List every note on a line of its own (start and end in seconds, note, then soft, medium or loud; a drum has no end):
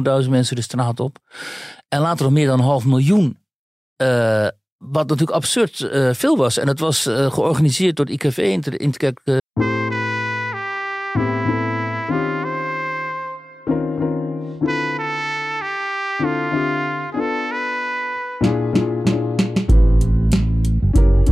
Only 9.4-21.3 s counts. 9.57 10.52 A2 medium
9.57 10.52 A3 medium
9.57 10.53 C4 medium
9.57 10.53 E4 medium
9.57 10.54 G4 medium
9.57 9.89 C5 loud
9.91 10.55 B4 loud
10.53 11.18 G4 medium
11.15 11.40 A2 medium
11.15 11.41 B3 medium
11.15 11.41 C4 medium
11.15 12.12 E4 medium
11.15 11.42 E4 medium
11.15 11.42 G4 medium
11.45 11.96 A2 medium
11.45 11.97 B3 medium
11.45 11.97 C4 medium
11.45 11.98 E4 medium
11.49 11.98 A4 medium
12.08 13.04 D#3 medium
12.08 13.05 C4 medium
12.08 13.05 C#4 medium
12.08 12.46 F4 medium
12.08 13.06 F4 medium
12.13 13.06 G4 medium
12.44 13.38 C5 medium
13.67 13.93 D#3 medium
13.67 13.93 C4 medium
13.67 13.94 C#4 medium
13.67 13.94 F4 medium
13.71 13.95 A#4 medium
13.98 14.49 D#3 medium
13.98 14.49 C4 medium
13.98 14.50 C#4 medium
13.98 14.50 F4 medium
14.02 14.51 A#4 medium
14.61 15.57 D3 medium
14.61 15.57 C4 medium
14.61 15.58 E4 medium
14.61 15.58 F4 medium
14.61 15.59 A4 medium
14.68 14.95 B4 loud
14.99 15.63 A4 loud
15.62 16.26 G4 loud
16.19 16.45 D3 medium
16.19 16.46 C4 medium
16.19 16.46 E4 medium
16.19 16.47 F4 medium
16.19 16.47 A4 medium
16.25 17.12 F4 medium
16.51 17.02 D3 medium
16.51 17.02 C4 medium
16.51 17.03 F4 medium
16.51 17.03 G4 medium
16.51 17.03 E5 medium
17.12 18.10 B3 medium
17.12 18.11 D4 medium
17.12 17.22 G#4 medium
17.17 18.11 F4 medium
17.17 18.11 A4 medium
17.17 17.53 A4 loud
17.52 18.45 B4 medium
18.41 18.68 A#2 medium
18.41 18.69 D4 medium
18.41 18.69 E4 medium
18.41 18.69 F4 medium
18.41 snare medium
18.45 18.70 G#4 loud
18.73 18.98 A#2 medium
18.73 18.99 D4 medium
18.73 19.00 E4 medium
18.73 19.00 F4 medium
18.73 19.00 G#4 medium
18.73 snare medium
19.04 19.55 A#2 medium
19.04 19.13 C#4 medium
19.04 19.56 E4 medium
19.04 19.56 F4 medium
19.04 19.57 G#4 medium
19.04 snare medium
19.12 19.58 D4 medium
19.39 snare medium
19.56 snare medium
19.68 20.78 A1 loud
19.68 20.63 C4 medium
19.68 20.64 E4 medium
19.68 20.65 G4 medium
19.68 kick loud
19.68 closed hi-hat medium
19.72 20.65 B4 medium
20.01 closed hi-hat medium
20.32 snare loud
20.32 closed hi-hat medium
20.65 closed hi-hat medium
20.82 20.93 G1 medium
20.93 21.20 F#1 medium
20.93 21.21 C#4 medium
20.93 21.21 E4 medium
20.93 21.22 G4 medium
20.93 21.23 A#4 loud
20.93 kick medium
20.93 closed hi-hat medium
21.26 21.31 C#4 medium
21.26 21.31 E4 medium
21.26 closed hi-hat medium